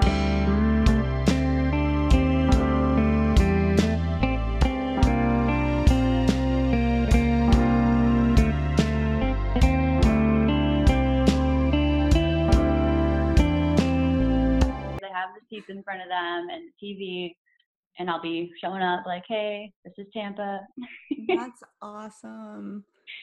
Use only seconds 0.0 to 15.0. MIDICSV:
0, 0, Header, 1, 6, 480
1, 0, Start_track
1, 0, Key_signature, -1, "minor"
1, 0, Tempo, 833333
1, 16, Time_signature, 6, 3, 24, 8
1, 8632, End_track
2, 0, Start_track
2, 0, Title_t, "Analog synth pad"
2, 0, Program_c, 0, 89
2, 20, Note_on_c, 0, 74, 66
2, 21, Note_on_c, 0, 67, 78
2, 22, Note_on_c, 0, 84, 90
2, 24, Note_on_c, 0, 76, 75
2, 2875, Note_off_c, 0, 67, 0
2, 2876, Note_off_c, 0, 84, 0
2, 2877, Note_off_c, 0, 76, 0
2, 2896, Note_on_c, 0, 82, 77
2, 2899, Note_on_c, 0, 65, 81
2, 2899, Note_on_c, 0, 72, 75
2, 4315, Note_off_c, 0, 74, 0
2, 4340, Note_on_c, 0, 76, 65
2, 5753, Note_off_c, 0, 82, 0
2, 5755, Note_off_c, 0, 65, 0
2, 5764, Note_off_c, 0, 76, 0
2, 5776, Note_on_c, 0, 74, 69
2, 5777, Note_on_c, 0, 64, 80
2, 5778, Note_on_c, 0, 79, 84
2, 8632, Note_off_c, 0, 64, 0
2, 8632, Note_off_c, 0, 72, 0
2, 8632, Note_off_c, 0, 74, 0
2, 8632, Note_off_c, 0, 79, 0
2, 8632, End_track
3, 0, Start_track
3, 0, Title_t, "Clean electric guitar"
3, 0, Program_c, 1, 27
3, 38, Note_on_c, 1, 55, 81
3, 251, Note_off_c, 1, 55, 0
3, 273, Note_on_c, 1, 57, 74
3, 503, Note_off_c, 1, 57, 0
3, 510, Note_on_c, 1, 57, 77
3, 573, Note_off_c, 1, 57, 0
3, 754, Note_on_c, 1, 60, 89
3, 969, Note_off_c, 1, 60, 0
3, 995, Note_on_c, 1, 62, 84
3, 1228, Note_off_c, 1, 62, 0
3, 1230, Note_on_c, 1, 60, 99
3, 1714, Note_on_c, 1, 57, 80
3, 1717, Note_off_c, 1, 60, 0
3, 1952, Note_off_c, 1, 57, 0
3, 1958, Note_on_c, 1, 55, 79
3, 2194, Note_off_c, 1, 55, 0
3, 2203, Note_on_c, 1, 57, 84
3, 2265, Note_off_c, 1, 57, 0
3, 2437, Note_on_c, 1, 60, 86
3, 2499, Note_off_c, 1, 60, 0
3, 2679, Note_on_c, 1, 60, 92
3, 2914, Note_off_c, 1, 60, 0
3, 2920, Note_on_c, 1, 58, 99
3, 3155, Note_off_c, 1, 58, 0
3, 3159, Note_on_c, 1, 62, 94
3, 3394, Note_off_c, 1, 62, 0
3, 3401, Note_on_c, 1, 60, 90
3, 3876, Note_on_c, 1, 58, 99
3, 3883, Note_off_c, 1, 60, 0
3, 4072, Note_off_c, 1, 58, 0
3, 4077, Note_on_c, 1, 57, 70
3, 4107, Note_off_c, 1, 57, 0
3, 4113, Note_on_c, 1, 58, 103
3, 4825, Note_off_c, 1, 58, 0
3, 4827, Note_on_c, 1, 57, 84
3, 4891, Note_off_c, 1, 57, 0
3, 5071, Note_on_c, 1, 57, 103
3, 5308, Note_on_c, 1, 60, 95
3, 5311, Note_off_c, 1, 57, 0
3, 5360, Note_off_c, 1, 60, 0
3, 5505, Note_on_c, 1, 59, 68
3, 5541, Note_off_c, 1, 59, 0
3, 5547, Note_on_c, 1, 60, 88
3, 5765, Note_off_c, 1, 60, 0
3, 5791, Note_on_c, 1, 57, 91
3, 6031, Note_off_c, 1, 57, 0
3, 6039, Note_on_c, 1, 62, 100
3, 6273, Note_off_c, 1, 62, 0
3, 6275, Note_on_c, 1, 60, 99
3, 6754, Note_off_c, 1, 60, 0
3, 6757, Note_on_c, 1, 62, 106
3, 6993, Note_off_c, 1, 62, 0
3, 7000, Note_on_c, 1, 64, 118
3, 7714, Note_off_c, 1, 64, 0
3, 7717, Note_on_c, 1, 62, 97
3, 7950, Note_off_c, 1, 62, 0
3, 7952, Note_on_c, 1, 60, 106
3, 8461, Note_off_c, 1, 60, 0
3, 8632, End_track
4, 0, Start_track
4, 0, Title_t, "Grand piano"
4, 0, Program_c, 2, 0
4, 0, Control_c, 2, 64, 127
4, 0, Note_on_c, 2, 55, 67
4, 2, Note_on_c, 2, 57, 61
4, 17, Note_on_c, 2, 60, 63
4, 23, Control_c, 2, 64, 0
4, 34, Note_on_c, 2, 62, 61
4, 49, Note_on_c, 2, 64, 78
4, 121, Control_c, 2, 64, 127
4, 1417, Note_off_c, 2, 55, 0
4, 1426, Note_off_c, 2, 57, 0
4, 1430, Note_on_c, 2, 55, 72
4, 1434, Note_off_c, 2, 60, 0
4, 1442, Note_off_c, 2, 62, 0
4, 1447, Note_on_c, 2, 57, 62
4, 1450, Note_off_c, 2, 64, 0
4, 1465, Note_on_c, 2, 60, 61
4, 1479, Note_on_c, 2, 62, 64
4, 1497, Note_on_c, 2, 67, 83
4, 2854, Note_off_c, 2, 55, 0
4, 2863, Note_on_c, 2, 55, 67
4, 2869, Note_off_c, 2, 57, 0
4, 2878, Note_off_c, 2, 60, 0
4, 2879, Note_on_c, 2, 58, 66
4, 2885, Note_off_c, 2, 62, 0
4, 2893, Note_off_c, 2, 67, 0
4, 2895, Note_on_c, 2, 60, 67
4, 2902, Control_c, 2, 64, 0
4, 2911, Note_on_c, 2, 62, 68
4, 2928, Note_on_c, 2, 65, 72
4, 3013, Control_c, 2, 64, 127
4, 4297, Note_off_c, 2, 55, 0
4, 4305, Note_off_c, 2, 58, 0
4, 4307, Note_on_c, 2, 55, 64
4, 4313, Note_off_c, 2, 60, 0
4, 4321, Note_off_c, 2, 62, 0
4, 4324, Note_on_c, 2, 46, 67
4, 4329, Note_off_c, 2, 65, 0
4, 4342, Note_on_c, 2, 60, 64
4, 4357, Note_on_c, 2, 62, 66
4, 4372, Note_on_c, 2, 65, 81
4, 5739, Note_off_c, 2, 55, 0
4, 5747, Note_off_c, 2, 46, 0
4, 5748, Note_on_c, 2, 53, 51
4, 5756, Note_off_c, 2, 60, 0
4, 5763, Note_off_c, 2, 62, 0
4, 5764, Note_on_c, 2, 57, 61
4, 5771, Note_off_c, 2, 65, 0
4, 5781, Note_on_c, 2, 60, 65
4, 5784, Control_c, 2, 64, 0
4, 5785, Note_on_c, 2, 55, 66
4, 5798, Note_on_c, 2, 62, 62
4, 5800, Note_off_c, 2, 53, 0
4, 5813, Note_on_c, 2, 64, 75
4, 5872, Control_c, 2, 64, 127
4, 7180, Note_off_c, 2, 55, 0
4, 7187, Note_off_c, 2, 57, 0
4, 7189, Note_on_c, 2, 55, 67
4, 7196, Note_off_c, 2, 60, 0
4, 7204, Note_off_c, 2, 62, 0
4, 7204, Note_on_c, 2, 57, 63
4, 7212, Note_off_c, 2, 64, 0
4, 7220, Note_on_c, 2, 60, 66
4, 7236, Note_on_c, 2, 62, 67
4, 7254, Note_on_c, 2, 64, 73
4, 8620, Note_off_c, 2, 55, 0
4, 8627, Note_off_c, 2, 57, 0
4, 8632, Note_off_c, 2, 60, 0
4, 8632, Note_off_c, 2, 62, 0
4, 8632, Note_off_c, 2, 64, 0
4, 8632, End_track
5, 0, Start_track
5, 0, Title_t, "Fingered electric bass"
5, 0, Program_c, 3, 33
5, 16, Note_on_c, 3, 38, 103
5, 473, Note_off_c, 3, 38, 0
5, 500, Note_on_c, 3, 36, 99
5, 736, Note_off_c, 3, 36, 0
5, 736, Note_on_c, 3, 38, 96
5, 1193, Note_off_c, 3, 38, 0
5, 1219, Note_on_c, 3, 39, 93
5, 1435, Note_off_c, 3, 39, 0
5, 1456, Note_on_c, 3, 38, 102
5, 1913, Note_off_c, 3, 38, 0
5, 1941, Note_on_c, 3, 40, 90
5, 2396, Note_off_c, 3, 40, 0
5, 2419, Note_on_c, 3, 33, 93
5, 2660, Note_off_c, 3, 33, 0
5, 2660, Note_on_c, 3, 37, 85
5, 2875, Note_off_c, 3, 37, 0
5, 2898, Note_on_c, 3, 36, 101
5, 3354, Note_off_c, 3, 36, 0
5, 3384, Note_on_c, 3, 34, 93
5, 3620, Note_off_c, 3, 34, 0
5, 3620, Note_on_c, 3, 36, 88
5, 4075, Note_off_c, 3, 36, 0
5, 4101, Note_on_c, 3, 37, 84
5, 4316, Note_off_c, 3, 37, 0
5, 4336, Note_on_c, 3, 36, 98
5, 4793, Note_off_c, 3, 36, 0
5, 4823, Note_on_c, 3, 38, 101
5, 5277, Note_off_c, 3, 38, 0
5, 5309, Note_on_c, 3, 31, 86
5, 5519, Note_off_c, 3, 31, 0
5, 5542, Note_on_c, 3, 39, 84
5, 5756, Note_off_c, 3, 39, 0
5, 5778, Note_on_c, 3, 38, 95
5, 6234, Note_off_c, 3, 38, 0
5, 6265, Note_on_c, 3, 36, 97
5, 6503, Note_off_c, 3, 36, 0
5, 6503, Note_on_c, 3, 38, 96
5, 6957, Note_off_c, 3, 38, 0
5, 6984, Note_on_c, 3, 39, 95
5, 7197, Note_off_c, 3, 39, 0
5, 7217, Note_on_c, 3, 38, 105
5, 7674, Note_off_c, 3, 38, 0
5, 7704, Note_on_c, 3, 40, 95
5, 8157, Note_off_c, 3, 40, 0
5, 8178, Note_on_c, 3, 33, 90
5, 8420, Note_off_c, 3, 33, 0
5, 8420, Note_on_c, 3, 37, 88
5, 8632, Note_off_c, 3, 37, 0
5, 8632, End_track
6, 0, Start_track
6, 0, Title_t, "Drums"
6, 11, Note_on_c, 9, 49, 94
6, 13, Note_on_c, 9, 36, 102
6, 68, Note_off_c, 9, 49, 0
6, 70, Note_off_c, 9, 36, 0
6, 497, Note_on_c, 9, 36, 91
6, 499, Note_on_c, 9, 42, 65
6, 555, Note_off_c, 9, 36, 0
6, 557, Note_off_c, 9, 42, 0
6, 729, Note_on_c, 9, 42, 70
6, 735, Note_on_c, 9, 38, 104
6, 787, Note_off_c, 9, 42, 0
6, 793, Note_off_c, 9, 38, 0
6, 1212, Note_on_c, 9, 42, 70
6, 1217, Note_on_c, 9, 36, 89
6, 1270, Note_off_c, 9, 42, 0
6, 1274, Note_off_c, 9, 36, 0
6, 1452, Note_on_c, 9, 42, 79
6, 1453, Note_on_c, 9, 36, 106
6, 1510, Note_off_c, 9, 42, 0
6, 1511, Note_off_c, 9, 36, 0
6, 1939, Note_on_c, 9, 36, 93
6, 1939, Note_on_c, 9, 42, 69
6, 1996, Note_off_c, 9, 36, 0
6, 1997, Note_off_c, 9, 42, 0
6, 2174, Note_on_c, 9, 42, 67
6, 2181, Note_on_c, 9, 38, 117
6, 2232, Note_off_c, 9, 42, 0
6, 2238, Note_off_c, 9, 38, 0
6, 2657, Note_on_c, 9, 42, 72
6, 2658, Note_on_c, 9, 36, 83
6, 2714, Note_off_c, 9, 42, 0
6, 2716, Note_off_c, 9, 36, 0
6, 2895, Note_on_c, 9, 36, 115
6, 2897, Note_on_c, 9, 42, 82
6, 2953, Note_off_c, 9, 36, 0
6, 2954, Note_off_c, 9, 42, 0
6, 3380, Note_on_c, 9, 36, 97
6, 3384, Note_on_c, 9, 42, 67
6, 3438, Note_off_c, 9, 36, 0
6, 3441, Note_off_c, 9, 42, 0
6, 3615, Note_on_c, 9, 42, 77
6, 3622, Note_on_c, 9, 38, 116
6, 3673, Note_off_c, 9, 42, 0
6, 3679, Note_off_c, 9, 38, 0
6, 4094, Note_on_c, 9, 42, 66
6, 4098, Note_on_c, 9, 36, 93
6, 4152, Note_off_c, 9, 42, 0
6, 4156, Note_off_c, 9, 36, 0
6, 4334, Note_on_c, 9, 42, 76
6, 4335, Note_on_c, 9, 36, 106
6, 4392, Note_off_c, 9, 36, 0
6, 4392, Note_off_c, 9, 42, 0
6, 4820, Note_on_c, 9, 36, 95
6, 4822, Note_on_c, 9, 42, 65
6, 4878, Note_off_c, 9, 36, 0
6, 4880, Note_off_c, 9, 42, 0
6, 5055, Note_on_c, 9, 42, 71
6, 5061, Note_on_c, 9, 38, 113
6, 5112, Note_off_c, 9, 42, 0
6, 5119, Note_off_c, 9, 38, 0
6, 5538, Note_on_c, 9, 42, 69
6, 5539, Note_on_c, 9, 36, 86
6, 5596, Note_off_c, 9, 42, 0
6, 5597, Note_off_c, 9, 36, 0
6, 5775, Note_on_c, 9, 36, 104
6, 5775, Note_on_c, 9, 42, 88
6, 5833, Note_off_c, 9, 36, 0
6, 5833, Note_off_c, 9, 42, 0
6, 6260, Note_on_c, 9, 36, 92
6, 6262, Note_on_c, 9, 42, 61
6, 6318, Note_off_c, 9, 36, 0
6, 6320, Note_off_c, 9, 42, 0
6, 6490, Note_on_c, 9, 42, 75
6, 6497, Note_on_c, 9, 38, 109
6, 6548, Note_off_c, 9, 42, 0
6, 6554, Note_off_c, 9, 38, 0
6, 6977, Note_on_c, 9, 42, 68
6, 6979, Note_on_c, 9, 36, 93
6, 7035, Note_off_c, 9, 42, 0
6, 7037, Note_off_c, 9, 36, 0
6, 7213, Note_on_c, 9, 42, 85
6, 7215, Note_on_c, 9, 36, 107
6, 7271, Note_off_c, 9, 42, 0
6, 7273, Note_off_c, 9, 36, 0
6, 7701, Note_on_c, 9, 36, 96
6, 7702, Note_on_c, 9, 42, 67
6, 7758, Note_off_c, 9, 36, 0
6, 7760, Note_off_c, 9, 42, 0
6, 7933, Note_on_c, 9, 42, 70
6, 7940, Note_on_c, 9, 38, 120
6, 7991, Note_off_c, 9, 42, 0
6, 7997, Note_off_c, 9, 38, 0
6, 8416, Note_on_c, 9, 42, 65
6, 8418, Note_on_c, 9, 36, 93
6, 8474, Note_off_c, 9, 42, 0
6, 8476, Note_off_c, 9, 36, 0
6, 8632, End_track
0, 0, End_of_file